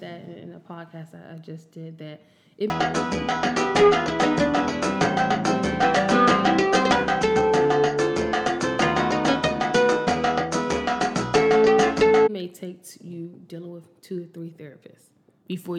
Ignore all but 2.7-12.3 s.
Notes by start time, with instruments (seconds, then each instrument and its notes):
Already playing: upright bass E2, nylon-string guitar E3 G#3 B3 E4, oud E4
2.80 muted cavaquinho stroke, pandeiro, tamborim
2.94 nylon-string guitar G#3 B3 E4, cavaquinho G#4 B4 E5, pandeiro, shaker
3.12 upright bass E2, nylon-string guitar B2, cavaquinho E4 G#4 B4 E5, pandeiro, shaker, surdo
3.29 cavaquinho G#4 B4 E5, pandeiro, tamborim, shaker
3.43 nylon-string guitar G#3 B3 E4, muted cavaquinho stroke, pandeiro, tamborim
3.56 oud G4, cavaquinho G#4 B4 E5, pandeiro, shaker
3.75 upright bass E2, nylon-string guitar E3 G#3 B3 E4, cavaquinho E4 G#4 B4 E5, oud G#4, pandeiro, tamborim, shaker, surdo
3.91 oud F4, cavaquinho G#4 B4 E5, pandeiro, tamborim, shaker
4.06 oud E4, pandeiro, surdo
4.20 nylon-string guitar G#3 B3 E4, oud D#4, cavaquinho G#4 B4 E5, pandeiro, tamborim, shaker
4.38 upright bass E2, nylon-string guitar B2, oud D4, pandeiro, shaker, surdo
4.54 nylon-string guitar G#3 B3 E4, cavaquinho G#4 B4 E5, pandeiro, tamborim, shaker
4.67 cavaquinho E4 G#4 B4 E5, pandeiro
4.82 nylon-string guitar G3 C4 E4, cavaquinho G#4 B4 E5, pandeiro, shaker
5.01 upright bass A1, nylon-string guitar A2, cavaquinho A4 C5 E5 G5, pandeiro, tamborim, shaker, surdo
5.17 cavaquinho C5 E5 G5, pandeiro, tamborim, shaker
5.30 muted cavaquinho stroke, pandeiro, tamborim
5.45 nylon-string guitar G3 C4 E4, cavaquinho C5 E5 G5, pandeiro, shaker
5.64 upright bass A1, nylon-string guitar E3, cavaquinho A4 C5 E5 G5, pandeiro, shaker, surdo
5.80 oud E3, nylon-string guitar G3 C4 E4, cavaquinho C5 E5 G5, pandeiro, tamborim, shaker
5.94 oud G3, muted cavaquinho stroke, pandeiro, tamborim, shaker
6.09 nylon-string guitar G3 C4 E4, oud B3, cavaquinho C5 E5 G5, pandeiro, shaker
6.27 upright bass A1, nylon-string guitar A2 G3 C4 E4, oud C4, cavaquinho A4 C5 E5 G5, pandeiro, tamborim, shaker, surdo
6.44 oud E4, cavaquinho C5 E5 G5, pandeiro, tamborim, shaker
6.58 oud G4, pandeiro
6.73 nylon-string guitar G3 C4 E4, cavaquinho C5 E5 G5, oud C5, pandeiro, tamborim, shaker
6.85 oud C5
6.90 upright bass C2, nylon-string guitar E3, oud B4, pandeiro, tamborim, shaker, surdo
7.08 cavaquinho C5 E5 G5, pandeiro, tamborim, shaker
7.21 upright bass D2, nylon-string guitar G3 C4 E4, cavaquinho A4 C5 E5 G5, oud A4, pandeiro, shaker, surdo
7.36 cavaquinho C5 E5 G5, pandeiro, shaker, surdo
7.53 upright bass D2, nylon-string guitar D3 C4 F4 A4, cavaquinho F4 A4 C5 D5, pandeiro, tamborim, shaker, surdo
7.70 cavaquinho A4 C5 D5, pandeiro, tamborim, shaker
7.84 muted cavaquinho stroke, pandeiro, tamborim
7.99 nylon-string guitar C4 F4 A4, cavaquinho A4 C5 D5, pandeiro, shaker
8.16 upright bass A1, nylon-string guitar A2, cavaquinho F4 A4 C5 D5, pandeiro, shaker, surdo
8.33 cavaquinho A4 C5 D5, pandeiro, tamborim, shaker
8.46 nylon-string guitar C4 F4 A4, muted cavaquinho stroke, pandeiro, tamborim, shaker
8.61 upright bass C2, cavaquinho A4 C5 D5, pandeiro, shaker
8.79 upright bass D#2, nylon-string guitar D#3 A3 B3 F#4, cavaquinho D#4 A4 B4 D#5, oud F4, pandeiro, tamborim, shaker, surdo
8.95 nylon-string guitar A3 B3 F#4, cavaquinho A4 B4 D#5, pandeiro, tamborim, shaker
9.10 oud D#4, pandeiro
9.25 upright bass D#2, oud C#4, cavaquinho A4 B4 D#5, pandeiro, tamborim, shaker
9.43 upright bass C#2, nylon-string guitar D#3 A3 B3 F#4, oud D#5, pandeiro, shaker, surdo
9.60 cavaquinho A4 B4 D#5, pandeiro, tamborim, shaker
9.74 nylon-string guitar A3 B3 F#4, cavaquinho D#4 A4 B4 D#5, oud B4, pandeiro, shaker
9.89 cavaquinho A4 B4 D#5, pandeiro, shaker
10.07 upright bass E2, nylon-string guitar E3 G#3 B3 E4, cavaquinho E4 G#4 B4 E5, pandeiro, tamborim, shaker, surdo
10.24 cavaquinho G#4 B4 E5, pandeiro, tamborim, shaker
10.37 muted cavaquinho stroke, pandeiro, tamborim
10.52 nylon-string guitar G#3 B3 E4, cavaquinho G#4 B4 E5, pandeiro, shaker
10.70 upright bass B1, nylon-string guitar B2, cavaquinho E4 G#4 B4 E5, pandeiro, shaker, surdo
10.87 cavaquinho G#4 B4 E5, pandeiro, tamborim, shaker
11.01 nylon-string guitar G#3 B3 E4, muted cavaquinho stroke, pandeiro, tamborim, shaker
11.16 upright bass B1, cavaquinho G#4 B4 E5, pandeiro, shaker
11.34 upright bass E2, nylon-string guitar E3 A3 C#4 E4, cavaquinho E4 A4 C#5 E5, oud A4, pandeiro, tamborim, shaker, surdo
11.51 nylon-string guitar A3 C#4 E4, cavaquinho A4 C#5 E5, pandeiro, tamborim, shaker
11.64 oud G4, pandeiro
11.78 upright bass E2, cavaquinho C#5 E5, pandeiro, tamborim, shaker
11.82 oud F4, cavaquinho A4
11.97 upright bass A1, nylon-string guitar E3 A3 C#4 E4, oud A4, pandeiro, shaker, surdo
12.14 cavaquinho A4 C#5 E5, pandeiro, tamborim, shaker